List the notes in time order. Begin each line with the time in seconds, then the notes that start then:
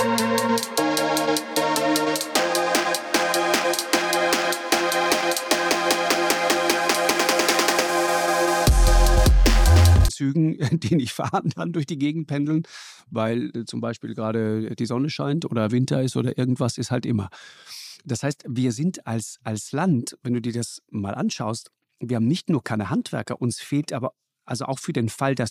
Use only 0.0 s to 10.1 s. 0.00 A#3 A#4 C5 C#5 A#5
0.18 A#3 A#4 C5 C#5 A#5, closed hi-hat
0.38 closed hi-hat
0.48 A#3 A#4 C5 C#5 A#5
0.58 closed hi-hat
0.63 closed hi-hat
0.77 D#4 A#4 C#5 F5 G#5, closed hi-hat
0.97 D#4 A#4 C#5 F5 G#5, closed hi-hat
1.17 closed hi-hat
1.27 D#4 A#4 C#5 F5 G#5
1.37 closed hi-hat
1.56 D#4 A#4 C#5 F5 A#5, closed hi-hat
1.76 D#4 A#4 C#5 F5 A#5, closed hi-hat
1.96 closed hi-hat
2.06 D#4 A#4 C#5 F5 A#5
2.16 closed hi-hat
2.21 closed hi-hat
2.35 F4 C5 D#5 G5 G#5, snare, closed hi-hat
2.55 F4 C5 D#5 G5 G#5, closed hi-hat
2.75 snare, closed hi-hat
2.85 F4 C5 D#5 G5 G#5
2.95 closed hi-hat
3.14 F4 C5 D#5 G5 G#5, snare, closed hi-hat
3.34 F4 C5 D#5 G5 G#5, closed hi-hat
3.54 snare, closed hi-hat
3.64 F4 C5 D#5 G5 G#5
3.73 closed hi-hat
3.79 closed hi-hat
3.93 F4 C5 D#5 G5 G#5, snare, closed hi-hat
4.13 F4 C5 D#5 G5 G#5, closed hi-hat
4.33 snare, closed hi-hat
4.43 F4 C5 D#5 G5 G#5
4.52 closed hi-hat
4.72 F4 C5 D#5 G5 G#5, snare, closed hi-hat
4.92 F4 C5 D#5 G5 G#5, closed hi-hat
5.12 snare, closed hi-hat
5.22 F4 C5 D#5 G5 G#5
5.31 closed hi-hat
5.37 closed hi-hat
5.51 F4 C5 D#5 G5 G#5, snare, closed hi-hat
5.71 F4 C5 D#5 G5 G#5, snare, closed hi-hat
5.91 F4 C5 D#5 G5 G#5, snare, closed hi-hat
6.10 F4 C5 D#5 G5 G#5, snare, closed hi-hat
6.30 F4 C5 D#5 G5 G#5, snare, closed hi-hat
6.50 F4 C5 D#5 G5 G#5, snare, closed hi-hat
6.69 F4 C5 D#5 G5 G#5, snare, closed hi-hat
6.89 F4 C5 D#5 G5 G#5, snare, closed hi-hat
6.95 closed hi-hat
7.09 F4 C5 D#5 G5 G#5, snare, closed hi-hat
7.19 snare
7.29 F4 C5 D#5 G5 G#5, snare, closed hi-hat
7.39 snare
7.48 F4 C5 D#5 G5 G#5, snare, closed hi-hat
7.59 snare
7.68 F4 C5 D#5 G5 G#5, snare, closed hi-hat
7.79 snare
7.88 F4 C5 D#5 G5 G#5
8.08 F4 C5 D#5 G5 G#5
8.27 F4 C5 D#5 G5 G#5
8.47 F4 C5 D#5 G5 G#5
8.67 F1 F4 C5 D#5 G5 G#5, kick, closed hi-hat, crash
8.86 F1 F4 C5 D#5 G5 G#5, closed hi-hat
9.06 closed hi-hat
9.17 F1 F4 C5 D#5 G5 G#5
9.26 kick, closed hi-hat
9.46 F1 F4 C5 D#5 G5 G#5, snare, closed hi-hat
9.65 F2 F4 C5 D#5 G5 G#5, closed hi-hat
9.76 snare
9.85 closed hi-hat
9.96 F2 F4 C5 D#5 G5 G#5, kick
10.05 closed hi-hat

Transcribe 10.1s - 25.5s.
Zügen, die nicht fahren, dann durch die Gegend pendeln, weil äh, zum Beispiel gerade die Sonne scheint oder Winter ist oder irgendwas ist halt immer. Das heißt, wir sind als, als Land, wenn du dir das mal anschaust, wir haben nicht nur keine Handwerker, uns fehlt aber also auch für den Fall, dass